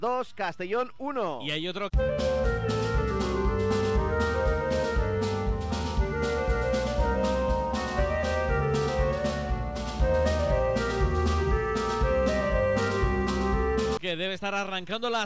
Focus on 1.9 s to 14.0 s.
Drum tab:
SD |--o-o-oo|-oo--ooo|--o-o-oo|--o--ooo|
BD |o---o---|o---o---|o---o---|o---o---|

SD |--o-oooo|o-o-o-oo|o-o---oo|-oo---oo|
BD |o---o---|o---o---|o---o---|o---o---|

SD |-ooo--oo|-oo---oo|--o---oo|--oo--oo|
BD |o---o---|o---o---|o---o---|o---o---|